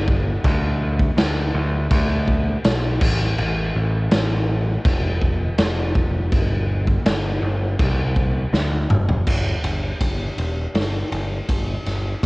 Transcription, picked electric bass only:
0.00 0.36 G1 medium
0.44 1.09 D2 loud
1.17 1.50 D2 medium
1.54 1.87 D2 loud
1.91 2.56 D2 medium
2.65 2.97 B1 medium
3.01 3.34 A1 medium
3.38 3.71 A1 medium
3.75 4.08 A1 medium
4.11 4.76 A1 medium
4.85 5.50 F1 medium
5.58 6.32 F1 loud
6.32 6.97 G1 loud
7.06 7.38 G1 loud
7.42 7.75 G1 loud
7.80 8.45 C2 medium
8.53 8.86 D2 loud
8.89 9.22 F#1 medium
9.27 9.54 G1 medium
9.64 9.91 G1 medium
10.01 10.28 G1 medium
10.38 10.65 E1 medium
10.74 11.02 G1 medium
11.12 11.39 G1 medium
11.49 11.76 G1 medium
11.86 12.14 G1 medium

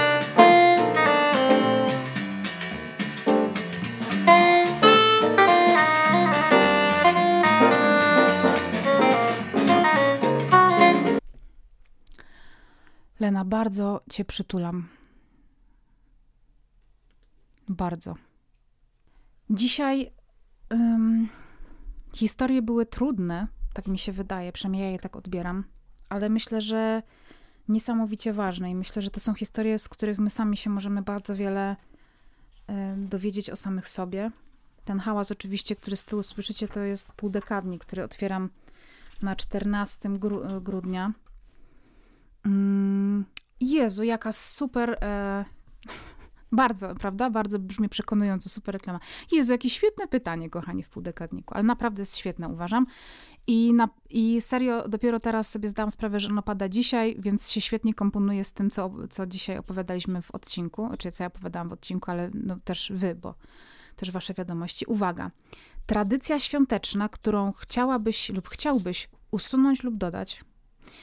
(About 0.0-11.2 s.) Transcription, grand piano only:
0.36 0.47 F3 medium
0.36 0.47 A#3 medium
0.36 0.48 D#4 medium
0.36 0.47 A4 medium
0.77 1.18 F3 medium
0.77 1.18 A#3 medium
0.77 1.19 D#4 soft
0.77 1.19 A4 medium
1.49 1.85 A3 medium
1.49 1.86 D4 medium
1.49 1.86 G4 medium
1.49 1.86 C5 medium
3.26 3.42 A3 medium
3.26 3.42 D4 medium
3.26 3.43 G4 medium
3.26 3.43 C5 medium
4.82 4.92 A3 medium
4.82 4.92 D4 medium
4.82 4.93 G4 medium
4.82 4.93 C5 medium
5.21 5.63 A#3 medium
5.21 5.63 D#4 medium
5.21 5.63 A4 medium
5.21 5.64 D5 medium
6.50 6.87 G3 medium
6.50 6.87 C4 medium
6.50 6.87 F4 medium
6.50 6.87 A#4 medium
7.60 7.97 C4 medium
7.60 7.98 F4 medium
7.60 7.98 A#4 medium
7.60 7.98 D5 medium
8.16 8.26 C4 medium
8.16 8.26 F4 medium
8.16 8.27 A#4 medium
8.16 8.27 D5 medium
8.43 8.53 C4 medium
8.43 8.54 F4 medium
8.43 8.54 A#4 medium
8.43 8.54 D5 medium
8.98 9.09 A#3 medium
8.98 9.09 D#4 medium
8.98 9.09 G#4 medium
8.98 9.10 C5 medium
9.54 9.64 G#3 medium
9.54 9.65 C#4 medium
9.54 9.65 F#4 medium
9.54 9.65 G#4 medium
10.21 10.37 A#3 medium
10.21 10.37 D#4 medium
10.21 10.38 G#4 soft
10.21 10.38 C5 medium
10.77 10.93 G#3 medium
10.77 10.93 C#4 soft
10.77 10.94 F#4 medium
10.77 10.94 C#5 medium
11.05 11.19 G#3 medium
11.05 11.19 C#4 medium
11.05 11.19 F#4 soft
11.05 11.19 A#4 medium

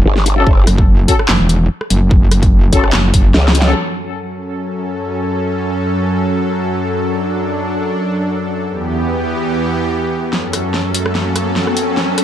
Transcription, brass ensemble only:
0.37 0.46 C#4 medium
0.37 0.46 F#4 medium
0.37 0.46 A4 loud
1.08 1.14 C#4 loud
1.08 1.14 F#4 medium
1.08 1.14 A4 loud
2.73 2.83 C#4 medium
2.73 2.83 F#4 medium
2.73 2.83 A4 medium
3.66 3.74 C#4 medium
3.66 3.74 F#4 medium
3.66 3.74 A4 loud

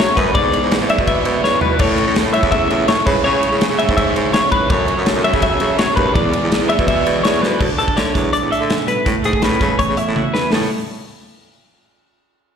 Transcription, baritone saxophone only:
0.17 0.36 F#2 loud
0.35 0.57 G#2 loud
0.62 0.77 G#2 medium
0.81 0.95 G#2 medium
0.98 1.21 B2 medium
1.25 1.40 B2 loud
1.43 1.60 C#3 medium
1.61 1.81 B2 medium
1.80 2.02 A2 loud
2.07 2.22 A2 medium
2.25 2.40 A2 medium
2.43 2.66 E2 medium
2.70 2.85 E2 loud
2.88 2.96 A2 medium
3.07 3.14 C#3 loud
3.24 3.47 C#3 loud
3.52 3.67 C#3 medium
3.70 3.85 C#3 medium
3.89 4.11 G#2 loud
4.16 4.31 G#2 loud
4.34 4.41 C#3 medium
4.70 4.93 F#2 loud
4.97 5.12 F#2 medium
5.15 5.30 F#2 medium
5.34 5.56 C#3 loud
5.60 5.76 C#3 loud
5.79 5.86 F#3 medium
5.97 6.17 D#2 loud
6.16 6.38 E2 medium
6.43 6.58 E2 medium
6.60 6.75 E2 medium
6.79 7.01 B2 medium
7.06 7.21 B2 loud
7.24 7.40 E2 medium
7.42 7.59 D2 medium
7.61 7.68 D2 loud
7.78 7.86 C#2 medium
7.96 8.12 D3 medium
8.15 8.30 E2 loud
8.42 8.50 E2 medium
8.60 8.76 D3 medium
9.07 9.14 A2 loud
9.25 9.32 G#2 medium
9.43 9.58 A2 medium
9.61 9.76 C#3 medium
9.89 9.96 C#3 medium
10.08 10.22 A2 medium
10.53 10.70 A2 medium

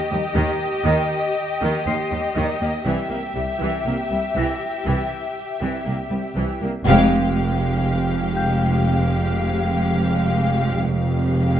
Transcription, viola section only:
0.11 0.19 G3 soft
0.35 0.59 D#3 medium
0.86 1.09 D#3 medium
1.61 1.84 D#3 soft
1.86 1.94 A#3 soft
2.11 2.19 G3 soft
2.35 2.59 D#3 soft
2.60 2.68 A#3 soft
2.84 3.08 E3 soft
3.09 3.17 A#3 soft
3.35 3.43 G3 soft
3.60 3.84 E3 soft
3.86 3.94 A#3 soft
4.10 4.18 G3 soft
4.35 4.59 E3 soft
4.85 5.09 E3 soft
5.61 5.84 E3 soft
5.85 5.93 A#3 soft
6.10 6.18 G3 soft
6.36 6.59 E3 soft
6.61 6.69 A#3 soft
6.86 10.82 G#3 medium
10.85 11.60 G#3 medium

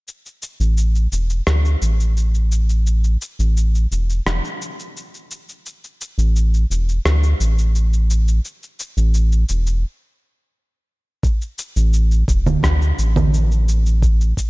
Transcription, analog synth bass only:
0.60 1.07 A1 medium
1.12 1.41 E1 medium
1.47 1.76 D2 medium
1.82 3.17 A1 medium
3.39 3.87 A1 medium
3.91 4.20 E1 medium
4.26 4.41 E1 medium
6.18 6.65 A1 medium
6.70 6.99 E1 medium
7.05 7.34 D2 medium
7.40 8.40 A1 medium
8.97 9.45 A1 loud
9.50 9.84 E1 medium
11.76 12.24 A1 medium
12.28 12.58 E1 medium
12.63 12.92 D2 medium
12.99 14.33 A1 medium

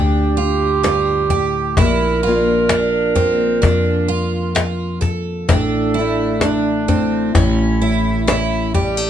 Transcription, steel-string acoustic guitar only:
0.00 0.84 G2 medium
0.00 1.36 A#3 medium
0.00 2.27 D4 medium
0.00 1.73 G4 medium
0.85 1.31 G2 medium
1.33 1.79 A2 medium
1.80 5.45 A#2 medium
2.27 3.19 A#3 medium
2.27 2.72 D4 medium
2.27 3.64 F4 medium
2.73 5.46 D4 medium
3.20 5.46 A#3 medium
3.65 5.45 F4 medium
5.51 7.33 A2 medium
5.99 6.88 A3 medium
5.99 6.43 D4 medium
5.99 7.81 E4 medium
6.44 7.31 D4 medium
6.90 7.30 A3 medium
7.34 9.10 A2 medium
7.82 8.74 A3 medium
7.82 8.28 C#4 medium
7.82 9.10 E4 medium
8.29 9.10 C#4 medium
8.75 8.97 G3 medium
8.97 9.10 A3 soft

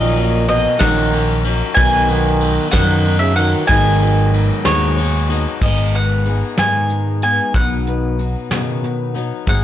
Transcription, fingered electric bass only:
0.00 0.65 A#1 medium
0.81 1.61 A#1 medium
1.77 2.57 B1 medium
2.73 3.53 F#2 medium
3.69 4.49 G#1 medium
4.65 5.45 D#2 medium
5.61 6.42 G#1 medium
6.58 7.38 G#2 medium
7.54 8.34 B1 medium
8.51 9.31 B2 medium
9.48 9.64 G#1 medium

